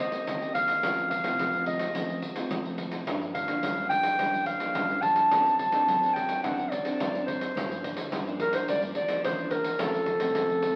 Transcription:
Already playing: D#3
0.00 D#5
0.11 A#3 C4 G4, pandeiro
0.26 D#2 D#3, pandeiro
0.40 A#3 C4 G4, pandeiro
0.54 F5, pandeiro
0.68 pandeiro
0.83 F2 F3 A3 C4 F4, pandeiro
0.98 pandeiro
1.10 F5, pandeiro
1.23 C2 A3 C4 F4, pandeiro
1.38 F2 C3, pandeiro
1.53 A3 C4 F4, pandeiro
1.66 D#5, pandeiro
1.79 A3 C4 F4, pandeiro
1.94 F2 F3 A3 C4 F4, pandeiro
2.10 pandeiro
2.22 pandeiro
2.36 A3 C4 F4, pandeiro
2.51 F2 C3, pandeiro
2.65 A3 C4 F4, pandeiro
2.78 pandeiro
2.92 pandeiro
3.07 G2 F3 A#3 D4, pandeiro
3.22 pandeiro
3.34 F5, pandeiro
3.47 D2 F3 A#3 D4, pandeiro
3.63 G2 D3, pandeiro
3.77 F3 A#3 D4, pandeiro
3.89 G5, pandeiro
4.03 pandeiro
4.19 G2 F3 A#3 D4, pandeiro
4.34 pandeiro
4.46 F5, pandeiro
4.60 F3 A#3 D4, pandeiro
4.75 G2 D3, pandeiro
4.90 F3 A#3 D4, pandeiro
5.02 A5, pandeiro
5.16 pandeiro
5.30 F#2 F#3 C4 D4 A4, pandeiro
5.46 pandeiro
5.58 A5, pandeiro
5.72 A1 C4 D4 A4, pandeiro
5.87 F#2 F#3, pandeiro
6.01 C4 D4 A4, pandeiro
6.14 G5, pandeiro
6.29 pandeiro
6.43 F#2 F#3 C4 D4 A4 F#5, pandeiro
6.59 pandeiro
6.70 D5, pandeiro
6.84 C4 D4 A4, pandeiro
7.00 F#2 F#3, pandeiro
7.14 C4 D4 A4, pandeiro
7.26 C5, pandeiro
7.41 pandeiro
7.56 G2 F3 A#3 D4, pandeiro
7.72 pandeiro
7.83 F3 A#3 D4, pandeiro
7.97 D2, pandeiro
8.12 G2 D3, pandeiro
8.27 F3 A#3 D4, pandeiro
8.40 A#4, pandeiro
8.53 C5, pandeiro
8.68 G2 D5, pandeiro
8.82 F3 A#3 D4, pandeiro
8.95 D5, pandeiro
9.08 F3 A#3 D4, pandeiro
9.24 E2 D3 C5, pandeiro
9.39 pandeiro
9.51 F3 A#3 D4 A#4, pandeiro
9.64 pandeiro
9.79 F2 F3 A3 C4 A4, pandeiro
9.94 pandeiro
10.06 pandeiro
10.20 C2 F3 A3 C4, pandeiro
10.35 F2 C3, pandeiro
10.50 pandeiro
10.62 F3 A3 C4, pandeiro

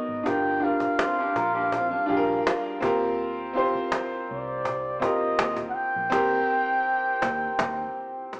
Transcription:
Already playing: B3 D#4 F#4 A#4 D#5
0.07 G#1, cajon slap
0.23 G1 D4 F4 G4 A#4, cajon bass
0.27 G5
0.45 cajon slap
0.60 D4 F4 G4, cajon slap
0.64 A#4 F5
0.80 muted fingered electric bass stroke, cajon bass
0.99 C4 F4, cajon slap
1.18 D4 G4, cajon slap
1.36 A#1 F4 A#4, cajon bass
1.54 D4 G4, cajon slap
1.72 C4 F4, cajon bass
1.91 G3 D4, cajon slap
2.06 A#1 D4 F4 G4 G#4
2.11 cajon slap
2.17 A#4
2.47 cajon slap
2.64 cajon slap
2.81 D#2 C4 F4 G4, cajon bass
2.85 A#4
3.00 cajon slap
3.18 cajon slap
3.37 cajon slap
3.53 C4 F4 G4 C5, cajon slap
3.73 muted fingered electric bass stroke, cajon slap
3.92 cajon slap
4.11 cajon slap
4.28 C2 D5, cajon slap
4.47 cajon slap
4.65 cajon bass
4.84 cajon slap
5.00 D#2 C4 F4 G4 A#4 D#5, cajon bass
5.19 cajon slap
5.39 D#2, cajon slap
5.57 cajon bass
5.70 F#5
5.74 G5, cajon slap
5.92 A#1, cajon slap
6.10 D#2 C4 G4 A#4, cajon bass, cajon slap
7.22 D#2, cajon bass, cajon slap
7.59 D#2, cajon bass, cajon slap
8.33 cajon slap

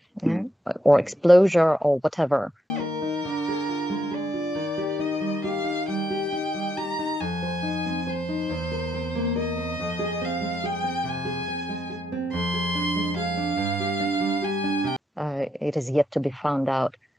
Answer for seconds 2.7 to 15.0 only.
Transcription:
Already playing: D#3 A#3 G5
2.79 A#4
3.02 D#4
3.25 D3
3.48 G#4
3.69 F4
3.90 G#3
4.11 G#4 D5
4.34 F4
4.55 D#3
4.78 G4
4.99 D#4 D#5
5.20 G3
5.44 G4 F5
5.64 D#4
5.88 G3 G5
6.10 G4
6.32 D#4
6.54 G3
6.78 G4 A#5
6.99 D#4
7.20 F2 G#5
7.43 C5
7.63 D#4
7.86 C4
8.07 C5
8.29 D#4
8.50 E2
8.72 A#4
8.93 C4
9.15 A#3
9.36 A#4 D#5
9.57 C4
9.80 F2
9.99 G#4
10.21 C4 F5
10.41 G#3
10.64 G#4 G5
10.84 C4
11.04 C3
11.09 G#5
11.25 G#4
11.48 C4
11.69 G#3
11.90 G#4
12.12 C4
12.33 F2 C6
12.54 G#4
12.75 D4
12.96 G#3
13.16 G#4 F5
13.37 D4
13.57 G2
13.80 G4
14.00 D4
14.20 G3
14.42 G4 G#5
14.64 D4
14.84 C3 G5

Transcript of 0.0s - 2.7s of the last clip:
mm. or explosion or whatever.